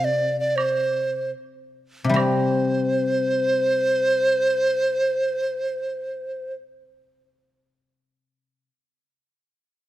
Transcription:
Already playing: C3
0.04 D5
0.40 D5
0.56 C5, high woodblock
2.04 C3
2.09 G3
2.14 C4 C5, high woodblock

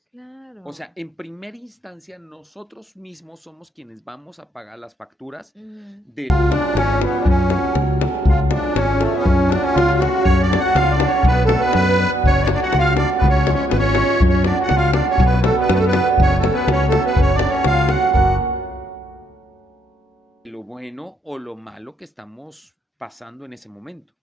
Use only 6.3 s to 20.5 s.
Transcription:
Already playing: C#2 F5
6.30 F4
6.41 davul high
6.48 C#3 F3 G#3 C#4 D4 D5, davul high
6.65 davul high
6.75 G#1 C#4 C#5, davul high
6.99 C#3 F3 G#3 C#4 B4, davul high
7.06 B3
7.15 davul high
7.20 D4 D5
7.25 F#2 C#5, davul low
7.30 C#4
7.39 davul high
7.50 C#3 F#3 A3 C#4, davul high
7.65 davul high
7.75 C#2, davul high
8.01 C#3 F#3 A3 C#4, davul high
8.15 davul high
8.25 C#2 F4 F5, davul low
8.38 davul high
8.49 C#3 F3 G#3 C#4 D5, davul high
8.54 D4
8.64 davul high
8.75 G#1 C#4 C#5, davul high
9.01 C#3 F3 G#3 A3 C#4 A4, davul high
9.15 B3 C#4 B4, davul high
9.20 B4 C#5
9.25 F#2, davul low
9.29 C#5
9.42 davul high
9.48 C#3 F#3 D4
9.52 A3 C#4 D5, davul high
9.63 C#4 C#5
9.74 C#2 F4 F5, davul high
9.92 davul high
9.99 C#3 F#3 A3 C#4 F#4 F#5, davul high
10.17 davul high
10.24 F#2 C#5, davul low
10.29 C#4
10.42 D5, davul high
10.47 F#3 A3 D4 F#4
10.51 C#4, davul high
10.59 F#5
10.64 F#4
10.75 C#2 F5, davul high
10.79 F4
10.91 D5
10.98 F#3 D4, davul high
11.02 A3 C#4 F#4
11.07 C#5
11.14 C#4
11.23 B1, davul low
11.27 B3 B4
11.38 davul high
11.45 A3 A4
11.49 F#3 B3 D4 F#4, davul high
11.60 B4
11.64 B3
11.73 F#2 B4, davul high
11.78 B3
11.98 F#3 B3 D4 F#4
12.24 F#1 C#5, davul low
12.29 C#4
12.38 davul high
12.43 D4 C#5 D5
12.47 F#3 A3 C#4, davul high
12.52 F#4 D5
12.56 D4
12.62 F#4 F#5
12.73 C#2, davul high
12.77 F4 F5
12.95 F#3 A3 C#4 D4 D5, davul high
12.99 F#4
13.18 B3 B4
13.22 C#2, davul low
13.30 C#4 C#5
13.36 davul high
13.47 F3 G#3 C#4 F4, davul high
13.54 C#4 C#5
13.60 davul high
13.69 G#1 B3 B4, davul high
13.78 C#4 C#5
13.84 davul high
13.95 F3 G#3 C#4 F4, davul high
14.10 davul high
14.20 F#2, davul low
14.29 C#4 C#5
14.34 davul high
14.44 F#3 A3 C#4 D4 F#4 D5, davul high
14.59 F#4
14.63 F#5
14.69 C#2, davul high
14.75 F4 F5
14.93 F#3 A3 C#4 D4 D5, davul high
14.98 F#4
15.10 C#4 C#5
15.18 B1, davul low
15.26 B3 B4
15.32 davul high
15.41 F#3 A3 B3 D4 A4, davul high
15.45 F#4
15.57 B3
15.61 B4
15.69 F#2 B3, davul high
15.74 A3 B4
15.79 A4
15.85 B3 B4
15.92 F#3 B3 D4 F#4, davul high
16.18 F#1, davul low
16.22 C#4 C#5
16.32 davul high
16.39 A3 A4
16.43 F#3 A3 C#4 F#4, davul high
16.53 B3 B4
16.67 C#2 C#4, davul high
16.72 C#5
16.88 A3 A4, davul high
16.93 F#3 A3 C#4 F#4
17.05 B3 B4
17.16 F#1 C#4, davul low
17.22 C#5
17.30 davul high
17.35 D4 D5
17.39 F#3 A3 C#4 F#4, davul high
17.50 C#4 C#5
17.55 davul high
17.64 C#2 F4 F5, davul high
17.79 davul high
17.87 F#3 A3 C#4 F#4 F#5, davul high
18.03 davul high
18.12 F#1 F#3 A#3 C#4 F#4 F#5, davul low

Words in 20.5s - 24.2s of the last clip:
lo bueno o lo malo que estamos pasando en ese momento.